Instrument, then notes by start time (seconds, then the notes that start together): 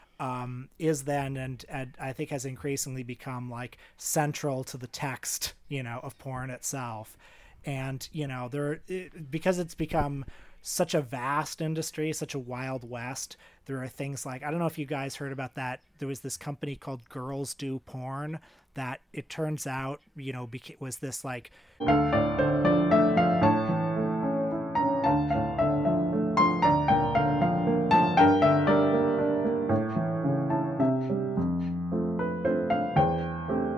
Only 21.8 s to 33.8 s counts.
upright piano
21.86 D2 A4 F5
22.13 A2 D5
22.38 D3 C5
22.64 F3 D5
22.90 A3 E5
23.16 F3 F5
23.41 A2 C#5 A5
23.69 E3
23.96 A3
24.23 C#4
24.52 E4
24.75 A#5
24.80 C#4
25.04 D2 F5 A5
25.30 F5
25.35 A2
25.59 D3 E5
25.85 F3 E5
26.13 A3
26.37 F3 C6
26.62 D2 D5 A#5
26.88 A#2 G5
27.15 D3 F5
27.41 F3 F5
27.67 A#3
27.91 F3 A5
28.17 G2 A#4 G5
28.42 D3 E5
28.67 G3 A#4 D5
28.93 A#3
29.18 D4
29.45 A#3
29.69 A2
29.96 E3
30.24 C#3
30.50 E4 A5
30.79 C3 E5
31.10 G3
31.37 F2
31.92 A3 C4 F4
32.19 B4
32.44 A3 C4 F4 C5
32.70 F5
32.96 E2 C5 G5
33.48 A3 C4 G4